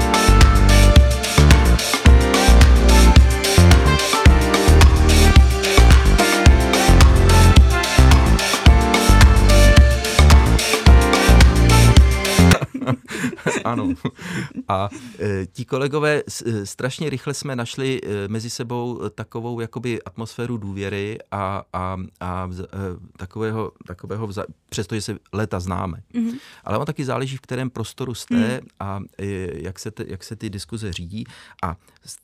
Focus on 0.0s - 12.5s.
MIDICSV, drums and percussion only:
0, 0, Header, 1, 2, 480
1, 0, Start_track
1, 0, Tempo, 550459
1, 1796, Time_signature, 4, 2, 24, 8
1, 10929, End_track
2, 0, Start_track
2, 0, Title_t, "Drums"
2, 4, Note_on_c, 9, 42, 60
2, 91, Note_off_c, 9, 42, 0
2, 120, Note_on_c, 9, 37, 61
2, 121, Note_on_c, 9, 46, 122
2, 122, Note_on_c, 9, 51, 94
2, 207, Note_off_c, 9, 37, 0
2, 208, Note_off_c, 9, 46, 0
2, 209, Note_off_c, 9, 51, 0
2, 240, Note_on_c, 9, 42, 52
2, 327, Note_off_c, 9, 42, 0
2, 359, Note_on_c, 9, 36, 119
2, 360, Note_on_c, 9, 42, 82
2, 362, Note_on_c, 9, 39, 127
2, 365, Note_on_c, 9, 51, 65
2, 446, Note_off_c, 9, 36, 0
2, 447, Note_off_c, 9, 42, 0
2, 449, Note_off_c, 9, 39, 0
2, 452, Note_off_c, 9, 51, 0
2, 482, Note_on_c, 9, 42, 54
2, 569, Note_off_c, 9, 42, 0
2, 600, Note_on_c, 9, 51, 79
2, 602, Note_on_c, 9, 46, 116
2, 687, Note_off_c, 9, 51, 0
2, 690, Note_off_c, 9, 46, 0
2, 721, Note_on_c, 9, 42, 53
2, 808, Note_off_c, 9, 42, 0
2, 835, Note_on_c, 9, 51, 66
2, 837, Note_on_c, 9, 36, 127
2, 841, Note_on_c, 9, 42, 75
2, 922, Note_off_c, 9, 51, 0
2, 925, Note_off_c, 9, 36, 0
2, 929, Note_off_c, 9, 42, 0
2, 966, Note_on_c, 9, 42, 60
2, 1053, Note_off_c, 9, 42, 0
2, 1074, Note_on_c, 9, 46, 99
2, 1083, Note_on_c, 9, 51, 88
2, 1162, Note_off_c, 9, 46, 0
2, 1170, Note_off_c, 9, 51, 0
2, 1199, Note_on_c, 9, 42, 57
2, 1202, Note_on_c, 9, 37, 77
2, 1286, Note_off_c, 9, 42, 0
2, 1289, Note_off_c, 9, 37, 0
2, 1314, Note_on_c, 9, 36, 127
2, 1315, Note_on_c, 9, 42, 71
2, 1320, Note_on_c, 9, 39, 127
2, 1401, Note_off_c, 9, 36, 0
2, 1402, Note_off_c, 9, 42, 0
2, 1407, Note_off_c, 9, 39, 0
2, 1441, Note_on_c, 9, 42, 59
2, 1529, Note_off_c, 9, 42, 0
2, 1558, Note_on_c, 9, 46, 105
2, 1561, Note_on_c, 9, 51, 82
2, 1645, Note_off_c, 9, 46, 0
2, 1648, Note_off_c, 9, 51, 0
2, 1685, Note_on_c, 9, 42, 59
2, 1687, Note_on_c, 9, 37, 62
2, 1773, Note_off_c, 9, 42, 0
2, 1775, Note_off_c, 9, 37, 0
2, 1796, Note_on_c, 9, 36, 127
2, 1799, Note_on_c, 9, 42, 78
2, 1802, Note_on_c, 9, 51, 67
2, 1884, Note_off_c, 9, 36, 0
2, 1886, Note_off_c, 9, 42, 0
2, 1889, Note_off_c, 9, 51, 0
2, 1925, Note_on_c, 9, 42, 52
2, 2012, Note_off_c, 9, 42, 0
2, 2039, Note_on_c, 9, 51, 84
2, 2041, Note_on_c, 9, 37, 63
2, 2047, Note_on_c, 9, 46, 113
2, 2126, Note_off_c, 9, 51, 0
2, 2128, Note_off_c, 9, 37, 0
2, 2134, Note_off_c, 9, 46, 0
2, 2173, Note_on_c, 9, 42, 50
2, 2260, Note_off_c, 9, 42, 0
2, 2276, Note_on_c, 9, 42, 75
2, 2278, Note_on_c, 9, 51, 66
2, 2280, Note_on_c, 9, 36, 125
2, 2284, Note_on_c, 9, 39, 127
2, 2363, Note_off_c, 9, 42, 0
2, 2365, Note_off_c, 9, 51, 0
2, 2367, Note_off_c, 9, 36, 0
2, 2371, Note_off_c, 9, 39, 0
2, 2405, Note_on_c, 9, 42, 49
2, 2492, Note_off_c, 9, 42, 0
2, 2517, Note_on_c, 9, 46, 106
2, 2521, Note_on_c, 9, 51, 85
2, 2604, Note_off_c, 9, 46, 0
2, 2608, Note_off_c, 9, 51, 0
2, 2639, Note_on_c, 9, 42, 52
2, 2726, Note_off_c, 9, 42, 0
2, 2757, Note_on_c, 9, 36, 118
2, 2764, Note_on_c, 9, 51, 66
2, 2766, Note_on_c, 9, 42, 82
2, 2844, Note_off_c, 9, 36, 0
2, 2851, Note_off_c, 9, 51, 0
2, 2853, Note_off_c, 9, 42, 0
2, 2882, Note_on_c, 9, 42, 54
2, 2969, Note_off_c, 9, 42, 0
2, 2999, Note_on_c, 9, 46, 120
2, 3006, Note_on_c, 9, 51, 88
2, 3086, Note_off_c, 9, 46, 0
2, 3093, Note_off_c, 9, 51, 0
2, 3124, Note_on_c, 9, 42, 58
2, 3212, Note_off_c, 9, 42, 0
2, 3239, Note_on_c, 9, 36, 110
2, 3242, Note_on_c, 9, 42, 76
2, 3243, Note_on_c, 9, 39, 116
2, 3326, Note_off_c, 9, 36, 0
2, 3329, Note_off_c, 9, 42, 0
2, 3330, Note_off_c, 9, 39, 0
2, 3365, Note_on_c, 9, 42, 60
2, 3453, Note_off_c, 9, 42, 0
2, 3479, Note_on_c, 9, 46, 113
2, 3481, Note_on_c, 9, 51, 85
2, 3566, Note_off_c, 9, 46, 0
2, 3568, Note_off_c, 9, 51, 0
2, 3602, Note_on_c, 9, 37, 63
2, 3613, Note_on_c, 9, 42, 50
2, 3689, Note_off_c, 9, 37, 0
2, 3700, Note_off_c, 9, 42, 0
2, 3711, Note_on_c, 9, 36, 127
2, 3721, Note_on_c, 9, 42, 79
2, 3726, Note_on_c, 9, 51, 73
2, 3799, Note_off_c, 9, 36, 0
2, 3808, Note_off_c, 9, 42, 0
2, 3813, Note_off_c, 9, 51, 0
2, 3848, Note_on_c, 9, 42, 58
2, 3936, Note_off_c, 9, 42, 0
2, 3957, Note_on_c, 9, 51, 84
2, 3958, Note_on_c, 9, 46, 101
2, 3960, Note_on_c, 9, 37, 66
2, 4045, Note_off_c, 9, 46, 0
2, 4045, Note_off_c, 9, 51, 0
2, 4047, Note_off_c, 9, 37, 0
2, 4080, Note_on_c, 9, 42, 56
2, 4167, Note_off_c, 9, 42, 0
2, 4196, Note_on_c, 9, 42, 81
2, 4200, Note_on_c, 9, 39, 123
2, 4201, Note_on_c, 9, 51, 70
2, 4205, Note_on_c, 9, 36, 123
2, 4283, Note_off_c, 9, 42, 0
2, 4287, Note_off_c, 9, 39, 0
2, 4288, Note_off_c, 9, 51, 0
2, 4293, Note_off_c, 9, 36, 0
2, 4326, Note_on_c, 9, 42, 52
2, 4413, Note_off_c, 9, 42, 0
2, 4438, Note_on_c, 9, 46, 120
2, 4449, Note_on_c, 9, 51, 95
2, 4525, Note_off_c, 9, 46, 0
2, 4536, Note_off_c, 9, 51, 0
2, 4560, Note_on_c, 9, 42, 57
2, 4647, Note_off_c, 9, 42, 0
2, 4674, Note_on_c, 9, 36, 116
2, 4674, Note_on_c, 9, 42, 80
2, 4674, Note_on_c, 9, 51, 68
2, 4761, Note_off_c, 9, 36, 0
2, 4761, Note_off_c, 9, 42, 0
2, 4761, Note_off_c, 9, 51, 0
2, 4800, Note_on_c, 9, 42, 52
2, 4887, Note_off_c, 9, 42, 0
2, 4910, Note_on_c, 9, 46, 115
2, 4924, Note_on_c, 9, 51, 85
2, 4998, Note_off_c, 9, 46, 0
2, 5011, Note_off_c, 9, 51, 0
2, 5035, Note_on_c, 9, 37, 87
2, 5043, Note_on_c, 9, 42, 59
2, 5122, Note_off_c, 9, 37, 0
2, 5130, Note_off_c, 9, 42, 0
2, 5149, Note_on_c, 9, 36, 116
2, 5154, Note_on_c, 9, 42, 81
2, 5155, Note_on_c, 9, 51, 64
2, 5164, Note_on_c, 9, 39, 120
2, 5237, Note_off_c, 9, 36, 0
2, 5241, Note_off_c, 9, 42, 0
2, 5242, Note_off_c, 9, 51, 0
2, 5251, Note_off_c, 9, 39, 0
2, 5279, Note_on_c, 9, 42, 53
2, 5366, Note_off_c, 9, 42, 0
2, 5393, Note_on_c, 9, 46, 117
2, 5402, Note_on_c, 9, 51, 87
2, 5480, Note_off_c, 9, 46, 0
2, 5489, Note_off_c, 9, 51, 0
2, 5513, Note_on_c, 9, 42, 52
2, 5515, Note_on_c, 9, 37, 57
2, 5601, Note_off_c, 9, 42, 0
2, 5602, Note_off_c, 9, 37, 0
2, 5632, Note_on_c, 9, 42, 72
2, 5633, Note_on_c, 9, 36, 127
2, 5637, Note_on_c, 9, 51, 79
2, 5719, Note_off_c, 9, 42, 0
2, 5720, Note_off_c, 9, 36, 0
2, 5724, Note_off_c, 9, 51, 0
2, 5757, Note_on_c, 9, 42, 54
2, 5844, Note_off_c, 9, 42, 0
2, 5872, Note_on_c, 9, 37, 67
2, 5874, Note_on_c, 9, 46, 107
2, 5875, Note_on_c, 9, 51, 82
2, 5959, Note_off_c, 9, 37, 0
2, 5962, Note_off_c, 9, 46, 0
2, 5962, Note_off_c, 9, 51, 0
2, 5999, Note_on_c, 9, 42, 49
2, 6087, Note_off_c, 9, 42, 0
2, 6110, Note_on_c, 9, 42, 76
2, 6114, Note_on_c, 9, 39, 115
2, 6114, Note_on_c, 9, 51, 66
2, 6117, Note_on_c, 9, 36, 116
2, 6197, Note_off_c, 9, 42, 0
2, 6202, Note_off_c, 9, 39, 0
2, 6202, Note_off_c, 9, 51, 0
2, 6204, Note_off_c, 9, 36, 0
2, 6241, Note_on_c, 9, 42, 51
2, 6328, Note_off_c, 9, 42, 0
2, 6359, Note_on_c, 9, 46, 117
2, 6359, Note_on_c, 9, 51, 86
2, 6446, Note_off_c, 9, 51, 0
2, 6447, Note_off_c, 9, 46, 0
2, 6484, Note_on_c, 9, 42, 54
2, 6571, Note_off_c, 9, 42, 0
2, 6593, Note_on_c, 9, 42, 79
2, 6595, Note_on_c, 9, 51, 65
2, 6598, Note_on_c, 9, 36, 118
2, 6680, Note_off_c, 9, 42, 0
2, 6682, Note_off_c, 9, 51, 0
2, 6685, Note_off_c, 9, 36, 0
2, 6717, Note_on_c, 9, 42, 54
2, 6804, Note_off_c, 9, 42, 0
2, 6831, Note_on_c, 9, 46, 102
2, 6833, Note_on_c, 9, 51, 96
2, 6918, Note_off_c, 9, 46, 0
2, 6920, Note_off_c, 9, 51, 0
2, 6962, Note_on_c, 9, 42, 60
2, 7049, Note_off_c, 9, 42, 0
2, 7078, Note_on_c, 9, 36, 118
2, 7080, Note_on_c, 9, 39, 118
2, 7080, Note_on_c, 9, 42, 68
2, 7165, Note_off_c, 9, 36, 0
2, 7167, Note_off_c, 9, 39, 0
2, 7167, Note_off_c, 9, 42, 0
2, 7204, Note_on_c, 9, 42, 61
2, 7291, Note_off_c, 9, 42, 0
2, 7315, Note_on_c, 9, 51, 97
2, 7320, Note_on_c, 9, 46, 108
2, 7402, Note_off_c, 9, 51, 0
2, 7407, Note_off_c, 9, 46, 0
2, 7442, Note_on_c, 9, 37, 57
2, 7443, Note_on_c, 9, 42, 51
2, 7529, Note_off_c, 9, 37, 0
2, 7530, Note_off_c, 9, 42, 0
2, 7553, Note_on_c, 9, 36, 117
2, 7555, Note_on_c, 9, 42, 80
2, 7555, Note_on_c, 9, 51, 71
2, 7640, Note_off_c, 9, 36, 0
2, 7642, Note_off_c, 9, 42, 0
2, 7642, Note_off_c, 9, 51, 0
2, 7681, Note_on_c, 9, 42, 55
2, 7768, Note_off_c, 9, 42, 0
2, 7795, Note_on_c, 9, 51, 94
2, 7797, Note_on_c, 9, 37, 71
2, 7803, Note_on_c, 9, 46, 109
2, 7882, Note_off_c, 9, 51, 0
2, 7884, Note_off_c, 9, 37, 0
2, 7891, Note_off_c, 9, 46, 0
2, 7926, Note_on_c, 9, 42, 55
2, 8013, Note_off_c, 9, 42, 0
2, 8035, Note_on_c, 9, 39, 108
2, 8036, Note_on_c, 9, 42, 73
2, 8036, Note_on_c, 9, 51, 73
2, 8041, Note_on_c, 9, 36, 125
2, 8122, Note_off_c, 9, 39, 0
2, 8123, Note_off_c, 9, 51, 0
2, 8124, Note_off_c, 9, 42, 0
2, 8128, Note_off_c, 9, 36, 0
2, 8163, Note_on_c, 9, 42, 56
2, 8250, Note_off_c, 9, 42, 0
2, 8274, Note_on_c, 9, 46, 98
2, 8281, Note_on_c, 9, 51, 83
2, 8361, Note_off_c, 9, 46, 0
2, 8368, Note_off_c, 9, 51, 0
2, 8396, Note_on_c, 9, 42, 51
2, 8483, Note_off_c, 9, 42, 0
2, 8514, Note_on_c, 9, 42, 77
2, 8519, Note_on_c, 9, 51, 74
2, 8521, Note_on_c, 9, 36, 127
2, 8601, Note_off_c, 9, 42, 0
2, 8606, Note_off_c, 9, 51, 0
2, 8608, Note_off_c, 9, 36, 0
2, 8638, Note_on_c, 9, 42, 55
2, 8725, Note_off_c, 9, 42, 0
2, 8759, Note_on_c, 9, 51, 88
2, 8760, Note_on_c, 9, 46, 98
2, 8846, Note_off_c, 9, 51, 0
2, 8847, Note_off_c, 9, 46, 0
2, 8880, Note_on_c, 9, 42, 56
2, 8884, Note_on_c, 9, 37, 93
2, 8967, Note_off_c, 9, 42, 0
2, 8971, Note_off_c, 9, 37, 0
2, 8987, Note_on_c, 9, 39, 122
2, 8996, Note_on_c, 9, 42, 75
2, 8998, Note_on_c, 9, 36, 115
2, 9075, Note_off_c, 9, 39, 0
2, 9083, Note_off_c, 9, 42, 0
2, 9085, Note_off_c, 9, 36, 0
2, 9120, Note_on_c, 9, 42, 55
2, 9208, Note_off_c, 9, 42, 0
2, 9232, Note_on_c, 9, 46, 114
2, 9234, Note_on_c, 9, 51, 93
2, 9319, Note_off_c, 9, 46, 0
2, 9322, Note_off_c, 9, 51, 0
2, 9359, Note_on_c, 9, 42, 57
2, 9360, Note_on_c, 9, 37, 66
2, 9446, Note_off_c, 9, 42, 0
2, 9447, Note_off_c, 9, 37, 0
2, 9473, Note_on_c, 9, 36, 109
2, 9475, Note_on_c, 9, 42, 81
2, 9477, Note_on_c, 9, 51, 68
2, 9561, Note_off_c, 9, 36, 0
2, 9562, Note_off_c, 9, 42, 0
2, 9564, Note_off_c, 9, 51, 0
2, 9603, Note_on_c, 9, 42, 58
2, 9690, Note_off_c, 9, 42, 0
2, 9708, Note_on_c, 9, 37, 70
2, 9716, Note_on_c, 9, 46, 106
2, 9723, Note_on_c, 9, 51, 82
2, 9795, Note_off_c, 9, 37, 0
2, 9803, Note_off_c, 9, 46, 0
2, 9810, Note_off_c, 9, 51, 0
2, 9841, Note_on_c, 9, 42, 55
2, 9928, Note_off_c, 9, 42, 0
2, 9948, Note_on_c, 9, 51, 65
2, 9949, Note_on_c, 9, 36, 116
2, 9951, Note_on_c, 9, 39, 107
2, 9955, Note_on_c, 9, 42, 73
2, 10035, Note_off_c, 9, 51, 0
2, 10036, Note_off_c, 9, 36, 0
2, 10038, Note_off_c, 9, 39, 0
2, 10043, Note_off_c, 9, 42, 0
2, 10077, Note_on_c, 9, 42, 54
2, 10164, Note_off_c, 9, 42, 0
2, 10196, Note_on_c, 9, 46, 106
2, 10197, Note_on_c, 9, 51, 82
2, 10283, Note_off_c, 9, 46, 0
2, 10285, Note_off_c, 9, 51, 0
2, 10321, Note_on_c, 9, 42, 56
2, 10408, Note_off_c, 9, 42, 0
2, 10434, Note_on_c, 9, 36, 117
2, 10434, Note_on_c, 9, 42, 88
2, 10435, Note_on_c, 9, 51, 70
2, 10521, Note_off_c, 9, 36, 0
2, 10522, Note_off_c, 9, 42, 0
2, 10522, Note_off_c, 9, 51, 0
2, 10562, Note_on_c, 9, 42, 57
2, 10649, Note_off_c, 9, 42, 0
2, 10678, Note_on_c, 9, 46, 107
2, 10681, Note_on_c, 9, 51, 95
2, 10766, Note_off_c, 9, 46, 0
2, 10768, Note_off_c, 9, 51, 0
2, 10804, Note_on_c, 9, 42, 58
2, 10891, Note_off_c, 9, 42, 0
2, 10929, End_track
0, 0, End_of_file